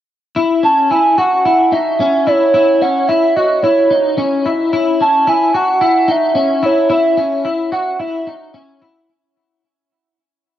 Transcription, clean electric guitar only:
0.36 0.63 E4 medium
0.63 0.90 C#4 medium
0.91 1.18 E4 medium
1.18 1.45 F#4 medium
1.45 1.72 E4 medium
1.72 1.99 D#4 medium
2.00 2.27 C#4 medium
2.27 2.53 E4 medium
2.54 2.81 E4 medium
2.82 3.09 C#4 medium
3.09 3.36 E4 medium
3.36 3.63 F#4 medium
3.64 3.91 E4 medium
3.91 4.17 D#4 medium
4.18 4.45 C#4 medium
4.46 4.72 E4 medium
4.73 5.00 E4 loud
5.01 5.27 C#4 medium
5.27 5.54 E4 medium
5.54 5.81 F#4 medium
5.81 6.08 E4 medium
6.08 6.35 D#4 medium
6.35 6.63 C#4 medium
6.63 6.88 E4 medium
6.90 7.17 E4 medium
7.17 7.45 C#4 medium
7.45 7.72 E4 medium
7.72 7.99 F#4 medium
8.00 8.27 E4 medium
8.27 8.53 D#4 medium
8.54 8.81 C#4 medium
8.81 9.08 E4 medium

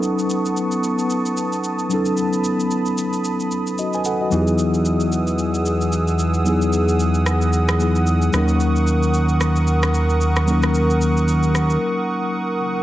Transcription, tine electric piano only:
0.00 1.86 F#3 medium
0.00 1.86 B3 medium
0.00 1.87 C#4 medium
0.00 1.88 D#4 medium
0.00 1.92 A4 medium
1.89 4.00 F#3 medium
1.89 4.01 B3 medium
1.89 4.01 C#4 medium
1.89 4.02 D#4 medium
1.94 3.50 A4 medium
3.79 3.94 F#4 soft
3.79 3.93 D#5 medium
3.94 4.05 B4 medium
3.94 4.05 G#5 medium
4.06 4.20 A4 medium
4.06 4.20 F#5 medium
4.21 4.47 F#4 medium
4.21 4.46 D#5 medium
4.30 6.41 F#3 medium
4.30 6.42 B3 medium
4.30 6.42 D#4 medium
4.30 6.43 E4 medium
4.35 4.41 G4 medium
4.42 6.47 G#4 medium
6.44 7.76 F#3 medium
6.44 7.77 B3 medium
6.44 7.78 D#4 medium
6.44 7.78 E4 medium
6.49 7.79 G#4 medium
7.80 8.31 F#3 medium
7.80 8.34 B3 medium
7.80 8.34 D#4 medium
7.80 8.34 E4 medium
7.80 8.35 G#4 medium
8.32 10.43 F#3 medium
8.32 10.44 A#3 medium
8.32 10.44 C#4 medium
8.32 10.45 D#4 medium
8.37 10.46 A#4 medium
10.46 12.57 F#3 medium
10.46 12.58 A#3 medium
10.46 12.59 C#4 medium
10.46 12.59 D#4 medium
10.51 12.60 A#4 medium

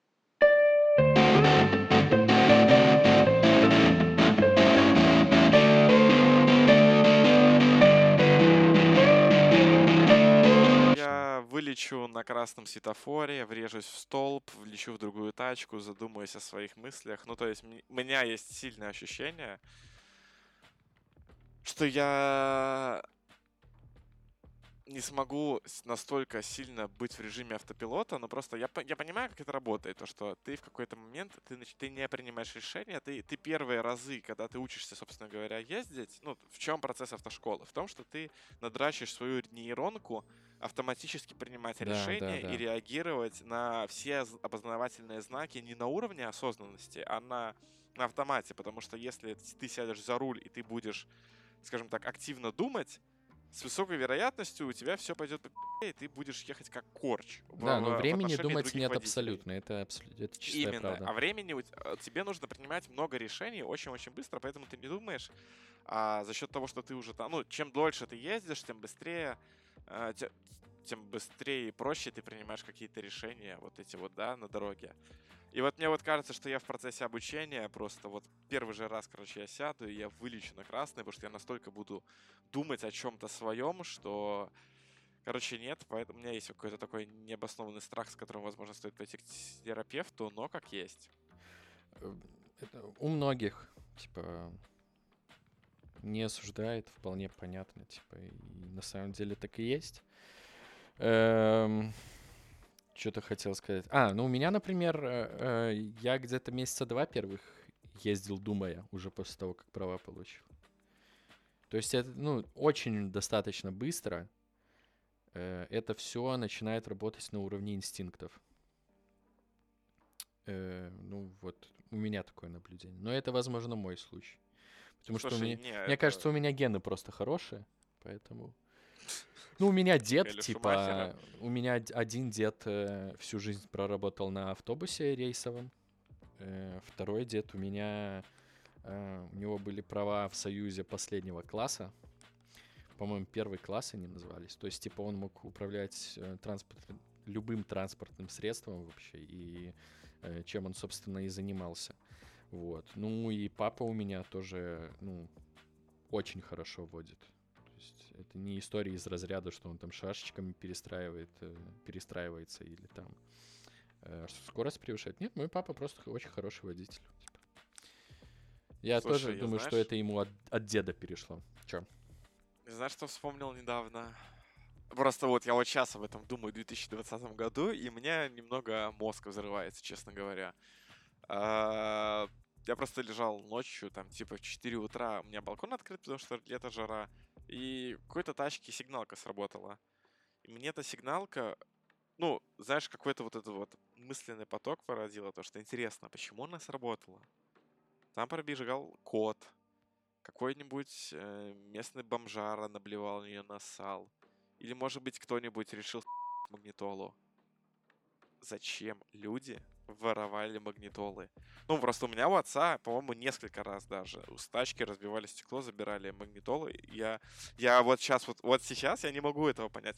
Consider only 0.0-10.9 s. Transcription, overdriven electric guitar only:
1.16 1.38 D3 medium
1.16 1.38 A3 medium
1.16 1.37 C4 medium
1.16 1.37 F#4 medium
1.44 1.60 D3 medium
1.44 1.60 A3 medium
1.44 1.60 C4 medium
1.44 1.60 F#4 medium
1.73 muted overdriven electric guitar stroke soft
1.91 2.01 D3 medium
1.91 2.00 A3 medium
1.91 2.00 C4 medium
1.91 1.99 F#4 medium
2.00 muted overdriven electric guitar stroke soft
2.12 muted overdriven electric guitar stroke soft
2.29 2.47 D3 medium
2.29 2.47 A3 medium
2.29 2.47 C4 medium
2.29 2.47 F#4 medium
2.48 2.61 D3 medium
2.48 2.61 A3 medium
2.48 2.62 C4 medium
2.48 2.62 F#4 medium
2.68 2.92 D3 medium
2.68 2.92 A3 medium
2.68 2.92 C4 medium
2.68 2.92 F#4 medium
3.04 3.18 D3 medium
3.04 3.18 A3 medium
3.04 3.18 C4 medium
3.04 3.18 F#4 medium
3.43 3.65 A2 medium
3.43 3.65 G3 medium
3.43 3.65 C#4 medium
3.43 3.64 E4 medium
3.71 3.87 A2 medium
3.71 3.87 G3 medium
3.71 3.87 C#4 medium
3.71 3.87 E4 medium
4.00 muted overdriven electric guitar stroke soft
4.18 4.28 A2 medium
4.18 4.28 G3 medium
4.18 4.28 C#4 medium
4.18 4.28 E4 medium
4.29 muted overdriven electric guitar stroke soft
4.38 muted overdriven electric guitar stroke soft
4.57 4.75 A2 medium
4.57 4.75 G3 medium
4.57 4.75 C#4 medium
4.57 4.75 E4 medium
4.76 4.89 A2 medium
4.76 4.89 G3 medium
4.76 4.89 C#4 medium
4.76 4.89 E4 medium
4.95 5.19 A2 medium
4.95 5.19 G3 medium
4.95 5.19 C#4 medium
4.95 5.20 E4 medium
5.32 5.45 A2 medium
5.32 5.45 G3 medium
5.32 5.45 C#4 medium
5.32 5.46 E4 medium
5.53 5.85 D3 medium
5.53 5.86 A3 medium
5.89 6.07 D3 medium
5.89 6.08 A3 medium
6.09 6.42 D3 medium
6.09 6.42 B3 medium
6.47 6.65 D3 medium
6.47 6.65 B3 medium
6.67 6.99 D3 medium
6.67 7.00 A3 medium
7.04 7.22 D3 medium
7.04 7.22 A3 medium
7.24 7.56 D3 medium
7.24 7.56 B3 medium
7.60 7.78 D3 medium
7.60 7.78 B3 medium
7.81 8.13 G2 medium
7.81 8.14 D3 medium
8.18 8.36 G2 medium
8.18 8.36 D3 medium
8.39 8.70 G2 medium
8.39 8.71 E3 medium
8.74 8.92 G2 medium
8.74 8.93 E3 medium
8.94 9.27 G2 medium
8.94 9.27 D3 medium
9.31 9.49 G2 medium
9.31 9.49 D3 medium
9.51 9.84 G2 medium
9.51 9.84 E3 medium
9.87 10.06 G2 medium
9.87 10.06 E3 medium
10.07 10.40 D3 medium
10.07 10.40 A3 loud
10.43 10.62 D3 medium
10.43 10.62 A3 medium
10.63 10.95 D3 medium
10.63 10.95 B3 medium

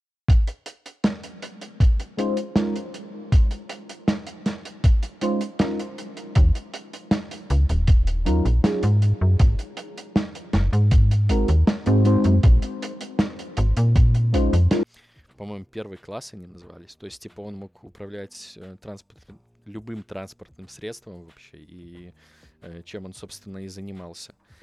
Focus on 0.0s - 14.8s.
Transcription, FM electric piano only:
2.17 2.37 G#3 medium
2.17 2.37 C#4 medium
2.17 2.37 D#4 medium
2.17 2.37 F4 medium
2.17 2.37 C5 medium
2.56 2.75 G#3 medium
2.56 2.75 C#4 medium
2.56 2.75 D#4 medium
2.56 2.75 F4 medium
2.56 2.75 A#4 medium
5.21 5.40 G#3 medium
5.21 5.41 C#4 medium
5.21 5.41 D#4 medium
5.21 5.41 F4 medium
5.21 5.41 C5 medium
5.60 5.79 G#3 medium
5.60 5.79 C#4 medium
5.60 5.79 D#4 medium
5.60 5.79 F4 medium
5.60 5.79 A#4 medium
8.25 8.44 F#3 medium
8.25 8.44 C#4 medium
8.25 8.45 D#4 medium
8.25 8.45 F4 medium
8.25 8.45 A#4 medium
8.63 8.82 F#3 medium
8.63 8.83 C#4 medium
8.63 8.83 D#4 medium
8.63 8.83 F4 medium
8.63 8.83 G#4 medium
11.29 11.48 G#3 medium
11.29 11.48 C4 medium
11.29 11.49 D#4 medium
11.29 11.49 F#4 medium
11.29 11.49 A#4 medium
11.86 12.03 G#3 medium
11.86 12.03 C4 medium
11.86 12.03 D#4 medium
11.86 12.03 F#4 medium
11.86 12.03 C5 medium
12.05 12.35 G#3 medium
12.05 12.35 C4 medium
12.05 12.35 D#4 medium
12.05 12.35 F#4 medium
12.05 12.35 C5 loud
14.33 14.52 G#3 medium
14.33 14.52 C#4 medium
14.33 14.52 D#4 medium
14.33 14.53 F4 medium
14.33 14.53 C5 medium
14.71 14.83 G#3 medium
14.71 14.83 C#4 medium
14.71 14.83 D#4 medium
14.71 14.83 F4 medium
14.71 14.83 A#4 medium

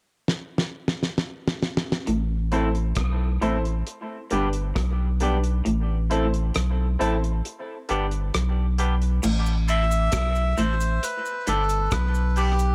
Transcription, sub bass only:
2.08 2.93 A1 loud
2.97 3.38 B1 medium
3.42 3.83 A1 medium
4.32 4.73 G1 medium
4.76 5.62 B1 loud
5.67 6.51 A1 loud
6.56 6.97 B1 medium
7.01 7.42 A1 medium
7.90 8.31 G1 medium
8.35 9.20 B1 medium
9.24 10.09 A1 loud
10.13 10.55 B1 medium
10.58 10.99 A1 medium
11.48 11.89 G1 medium
11.92 12.75 B1 loud

